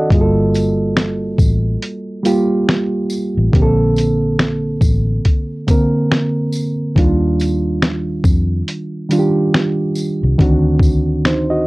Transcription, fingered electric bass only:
0.11 G1
1.39 A1
3.37 A1
3.54 A#1
4.82 A1
6.97 D#2
8.25 F2
10.23 C2
10.40 D2

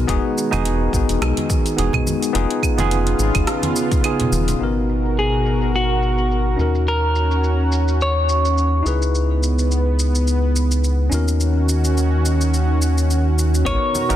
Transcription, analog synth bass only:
0.08 E1
0.53 E1
0.93 G#1
1.09 E1
1.21 B1
1.78 E1
2.35 F1
2.78 F1
3.19 G#1
3.35 F1
4.32 D#1
4.60 G#1
6.58 D#2
8.86 C#2
11.12 D#2
13.66 G#1
14.10 G#1

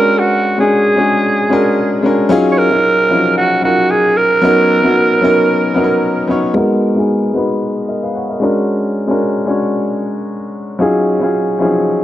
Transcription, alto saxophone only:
Already playing: A#4
0.19 F#4
0.60 G#4
2.52 C#5
2.58 A#4
3.38 F#4
3.64 F#4
3.91 G#4
4.17 A#4

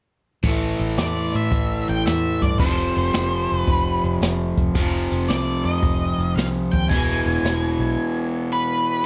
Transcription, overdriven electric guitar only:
0.43 A2 E3
0.48 A3
2.60 F2 C3 F3
4.75 F2 C3 F3
6.89 E2 B2
6.93 E3

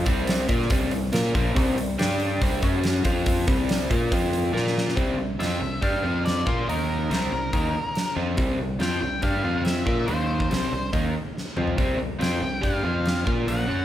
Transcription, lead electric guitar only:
5.40 E5
5.83 F5
6.25 D5
6.46 C5
6.69 A#4
8.81 G5
9.23 F5
9.65 E5
10.07 C5
12.22 G5
12.64 F5
13.48 F#5

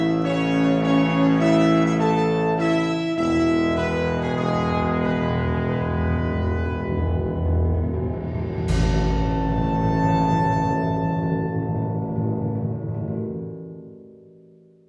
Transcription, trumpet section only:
Already playing: E5
0.24 C#5
0.83 C#5
1.40 E5
1.85 E5
1.99 A5
2.58 E5
3.17 E5
3.75 B4
4.20 G#4
4.36 G#4
5.01 B4
5.51 G#4
5.69 B4
8.68 A5

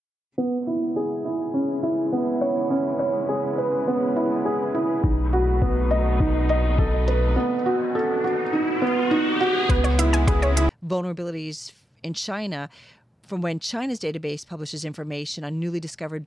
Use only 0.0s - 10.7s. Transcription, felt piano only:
0.38 B3
0.67 E4
0.96 G#4
1.25 E4
1.54 C#4
1.83 E4
2.12 B3
2.41 C#5
2.70 C#4
2.99 C#5
3.29 G#4
3.58 B4
3.88 B3
4.16 E4
4.45 G#4
4.74 E4
5.03 D#4
5.33 F#4
5.62 B3
5.91 D#5
6.20 D#4
6.50 D#5
6.79 A4
7.08 B4
7.36 B3
7.66 F#4
7.95 A4
8.24 F#4
8.53 D#4
8.82 B3
9.11 D#4
9.40 F#4
9.69 B3
9.98 E4
10.28 G#4
10.57 E4

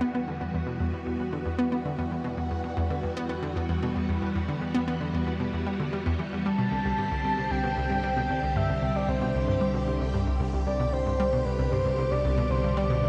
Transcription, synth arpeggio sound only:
0.01 B3
0.15 B3
0.28 D3
0.41 E2
0.54 E2
0.67 B2
0.80 E2
0.93 E2
1.06 E2
1.20 E2
1.33 D3
1.46 E2
1.59 B3
1.72 B3
1.85 D3
1.98 E2
2.11 E2
2.24 B2
2.37 E2
2.51 E2
2.64 E2
2.77 E2
2.90 D3
3.03 E2
3.17 B3
3.29 B3
3.43 D3
3.56 E2
3.69 E2
3.83 B2
3.96 E2
4.09 E2
4.22 E2
4.35 E2
4.48 D3
4.61 E2
4.75 B3
4.88 B3
5.01 D3
5.14 E2
5.27 E2
5.40 B2
5.53 E2
5.67 G3
5.80 D3
5.93 G3
6.06 E2
6.19 E3
6.33 E2
6.46 G3
6.59 B2
6.72 C2
6.85 C2
6.98 G2
7.11 C2
7.25 C2
7.38 C2
7.51 C2
7.64 B2
7.77 C2
7.90 G2
8.03 G3
8.16 B2
8.30 C2
8.43 C2
8.56 G2
8.69 C2
8.82 C2
8.95 C2
9.08 C2
9.21 B2
9.35 C2
9.48 G2
9.61 G3
9.74 B2
9.87 C2
10.00 C2
10.14 G2
10.27 C2
10.40 C2
10.53 C2
10.67 C2
10.80 B2
10.93 C2
11.06 G2
11.20 G3
11.33 B2
11.46 C2
11.59 C2
11.72 G2
11.85 C2
11.98 C2
12.12 C2
12.25 C2
12.38 B2
12.51 C2
12.64 G2
12.77 G3
12.90 B2
13.04 C2

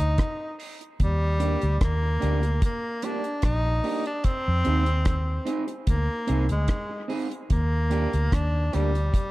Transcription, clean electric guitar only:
0.59 C4 D#4 G#4
0.80 muted clean electric guitar stroke
1.39 A#3 D4 G4
2.20 A#3 D4 G4
2.43 muted clean electric guitar stroke
3.03 A#3 D4 G4
3.65 muted clean electric guitar stroke
3.83 A#3 D4 G4
4.65 C4 D#4 G#4
5.45 C4 D#4 G#4
5.68 muted clean electric guitar stroke
6.27 C4 D#4 G#4
6.89 muted clean electric guitar stroke
7.08 C4 D#4 G#4
7.90 A#3 D4 G4
8.73 A#3 D4 G4
8.94 muted clean electric guitar stroke

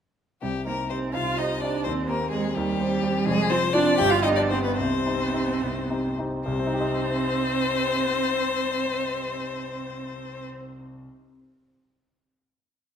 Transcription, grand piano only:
0.42 C2 C3
0.65 D#4 G4 C5
0.90 D#4 G4 C5
1.14 C2 C3
1.38 D#4 G4 C5
1.63 D#4 G4 C5
1.86 D#2 D#3
2.09 C4 G4 C5
2.33 C4 G4 C5
2.56 D#2 D#3
2.79 C4 G4 C5
3.03 C4 G4 C5
3.26 F1 F2
3.50 C4 F4 C5
3.74 C4 F4 C5
3.99 G1 G2
4.25 B3 D4 G4
4.51 B3 D4 G4
4.78 C2 C3
5.06 C4 D#4 G4
5.33 C4 D#4 G4
5.62 C2 C3
5.90 C4 D#4 G4
6.18 C4 D#4 G4
6.46 C2
6.53 C3
6.59 C4
6.67 D#4
6.74 G4
6.81 D#5

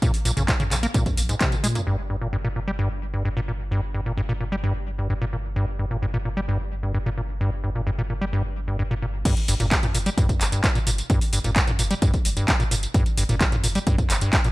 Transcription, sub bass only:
0.25 A#1
0.37 A#1
0.72 A#1
1.18 A#1
1.64 A#2
1.87 G1
9.48 G1
9.60 G1
9.94 G1
10.41 G1
10.87 G1
11.33 G1
11.45 G1
11.79 G1
12.25 G1
12.71 G1
13.18 G1
13.29 G1
13.64 G1
14.10 G1

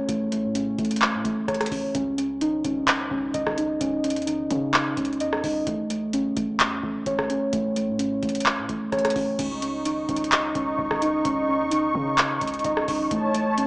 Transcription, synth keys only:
Already playing: C#4 C#5
0.08 A3
0.32 A3
0.55 C#4
0.79 A3
1.25 A3
1.48 C#5
1.71 C#4
1.95 C#4
2.18 C#4
2.41 D#4
2.65 C#4
3.11 C#4
3.34 D#5
3.58 D#4
3.81 C#4
4.04 C#4
4.27 D#4
4.50 C#4
4.97 C#4
5.21 D#5
5.44 D#4
5.67 A3
5.90 A3
6.13 C#4
6.37 A3
6.83 A3
7.07 C#5
7.30 C#4
7.52 A3
7.76 A3
7.99 C#4
8.23 A3
8.69 A3
8.92 C#5
9.16 C#4
9.39 C#4
9.62 C#4
9.85 D#4
10.09 C#4
10.55 C#4
10.78 D#5
11.02 D#4
11.25 C#4
11.48 C#4
11.71 D#4
11.95 C#4
12.42 C#4
12.65 D#5
12.88 D#4
13.12 A3
13.34 A3
13.57 C#4

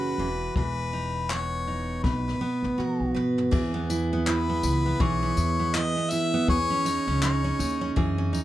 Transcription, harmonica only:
Already playing: B4
0.56 B4
1.31 C#5
2.03 B4
4.29 B4
5.02 C#5
5.75 D#5
6.11 E5
6.49 C#5
7.23 C#5

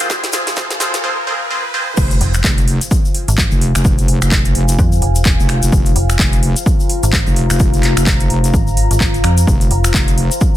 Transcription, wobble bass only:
1.97 F1
2.44 F1
3.52 F1
3.75 F1
4.22 F1
4.55 F1
5.39 F1
5.63 F1
5.72 F1
6.19 F1
7.27 F1
7.50 F1
7.97 F1
8.30 F1
9.47 F1
9.94 F1

